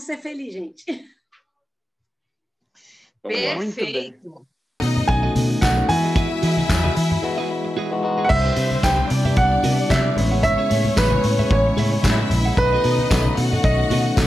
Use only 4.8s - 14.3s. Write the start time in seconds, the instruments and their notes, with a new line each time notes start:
Already playing: tonewheel organ D#3 A3 B3 F#4, tine electric piano A3 C#4 D#4 F#4, string section D#4 D#5
4.82 fingered electric bass B2, open hi-hat, muted conga
4.97 muted clean electric guitar stroke, low conga
5.08 fingered electric bass B1, tine electric piano A3 C#4 D#4 F#4, grand piano G#5, muted clean electric guitar stroke, kick, closed hi-hat
5.23 clean electric guitar F#4 A4 D#5
5.35 fingered electric bass B2, clean electric guitar F#4 A4 D#5, open hi-hat, muted conga, high conga
5.61 fingered electric bass B1, clean electric guitar F#4 A4 D#5, grand piano F#5, kick, snare, clap, closed hi-hat, tambourine, high conga
5.77 tine electric piano A3 C#4 D#4 F#4, muted clean electric guitar stroke
5.88 tonewheel organ E3 G#3 E4, fingered electric bass E3, tine electric piano G#3 B3 E4 F#4, string section E4 E5, grand piano G#5, muted clean electric guitar stroke, open hi-hat, muted conga, low conga
6.04 clean electric guitar F#4 G#4 D#5
6.16 clean electric guitar F#4 G#4 D#5, kick, closed hi-hat, muted conga, low conga
6.31 muted clean electric guitar stroke
6.42 fingered electric bass E3, clean electric guitar F#4 G#4 D#5, open hi-hat, muted conga
6.57 clean electric guitar F#4 G#4 D#5, high conga
6.69 fingered electric bass E2, kick, snare, clap, closed hi-hat, tambourine, muted conga
6.84 clean electric guitar F#4 G#4 D#5, high conga
6.96 fingered electric bass E3, open hi-hat, muted conga
7.11 muted clean electric guitar stroke, low conga
7.23 tine electric piano G#3 B3 E4 F#4, muted clean electric guitar stroke
7.38 clean electric guitar F#4 G#4 D#5
7.49 muted clean electric guitar stroke
7.65 muted clean electric guitar stroke
7.77 clean electric guitar F#4 G#4 D#5
7.91 tine electric piano G#3 B3 D#4 F#4, muted clean electric guitar stroke
8.03 tine electric piano G#3 B3 D#4 F#4, muted clean electric guitar stroke
8.18 clean electric guitar F#4 G#4 D#5
8.25 grand piano F#5
8.29 fingered electric bass C2, tonewheel organ C3 G3 E4, tine electric piano G3, string section C4 C5, grand piano E5, muted clean electric guitar stroke, kick, crash, muted conga, low conga
8.44 clean electric guitar G4 B4 E5
8.56 fingered electric bass C3, clean electric guitar G4 B4 E5, open hi-hat
8.71 high conga
8.83 fingered electric bass C2, tine electric piano G3 B3 D4 E4, clean electric guitar G4 B4 E5, grand piano G5, kick, snare, clap, closed hi-hat, tambourine, muted conga
8.98 muted clean electric guitar stroke, high conga
9.10 fingered electric bass C3, string section D4 D5, muted clean electric guitar stroke, open hi-hat, muted conga
9.25 clean electric guitar G4 B4 E5, low conga
9.36 fingered electric bass C2, tine electric piano G3 B3 D4 G4, grand piano F#5, muted clean electric guitar stroke, kick, closed hi-hat, muted conga
9.52 muted clean electric guitar stroke
9.63 fingered electric bass C3, clean electric guitar G4 B4 E5, open hi-hat, high conga
9.79 muted clean electric guitar stroke
9.90 fingered electric bass C3, tine electric piano G3 B3 D4 E4, clean electric guitar G4 B4 E5, grand piano E5, kick, snare, clap, closed hi-hat, tambourine, muted conga, high conga
10.06 muted clean electric guitar stroke
10.16 fingered electric bass A1, tonewheel organ C#3 G#3 C#4, tine electric piano G#3 B3 C#4 E4, string section C#4 C#5, muted clean electric guitar stroke, open hi-hat, low conga
10.32 clean electric guitar G#4 C#5 F#5
10.43 grand piano E5, kick, closed hi-hat, muted conga, low conga
10.58 clean electric guitar G#4 C#5 E5
10.70 fingered electric bass A2, clean electric guitar G#4 C#5 E5, open hi-hat, muted conga
10.85 high conga
10.96 fingered electric bass A1, tine electric piano G#3 B3 C#4 E4, clean electric guitar G#4 C#5 E5, grand piano B4, kick, snare, clap, closed hi-hat, tambourine
11.12 muted clean electric guitar stroke, high conga
11.23 fingered electric bass A2, muted clean electric guitar stroke, open hi-hat, muted conga
11.39 clean electric guitar G#4 C#5 E5, low conga
11.49 fingered electric bass A1, tine electric piano G#3 B3 C#4 E4, grand piano C#5, muted clean electric guitar stroke, kick, closed hi-hat
11.67 muted clean electric guitar stroke
11.77 fingered electric bass A2, clean electric guitar G#4 C#5 E5, open hi-hat, high conga
11.93 muted clean electric guitar stroke
12.03 fingered electric bass A2, tine electric piano G#3 B3 C#4 E4, string section E4 E5, clean electric guitar G#4 C#5 E5, kick, snare, clap, closed hi-hat, tambourine, high conga
12.20 muted clean electric guitar stroke
12.30 fingered electric bass A#1, muted clean electric guitar stroke, open hi-hat, muted conga, low conga
12.45 clean electric guitar G#4 C#5 F#5
12.56 fingered electric bass B1, tonewheel organ D#3 B3 F#4, tine electric piano A3 C#4 D#4 F#4, string section D#4 D#5, grand piano B4, muted clean electric guitar stroke, kick, closed hi-hat, muted conga, low conga
12.73 clean electric guitar F#4 A4 D#5
12.84 fingered electric bass B2, clean electric guitar F#4 A4 D#5, open hi-hat
12.98 high conga
13.10 fingered electric bass B1, tine electric piano A3 C#4 D#4 F#4, clean electric guitar F#4 A4 D#5, kick, snare, clap, closed hi-hat, tambourine
13.26 muted clean electric guitar stroke, high conga
13.37 fingered electric bass B2, string section F#4 F#5, muted clean electric guitar stroke, open hi-hat
13.52 clean electric guitar F#4 A4 D#5, low conga
13.63 fingered electric bass B1, tine electric piano A3 C#4 D#4 F#4, grand piano D#5, muted clean electric guitar stroke, kick, closed hi-hat, muted conga
13.80 muted clean electric guitar stroke
13.90 fingered electric bass B2, clean electric guitar F#4 A4 D#5, open hi-hat, high conga
14.06 muted clean electric guitar stroke
14.16 fingered electric bass B2, tine electric piano A3 C#4 D#4 F#4, clean electric guitar F#4 A4 D#5, kick, snare, clap, closed hi-hat, tambourine, muted conga, high conga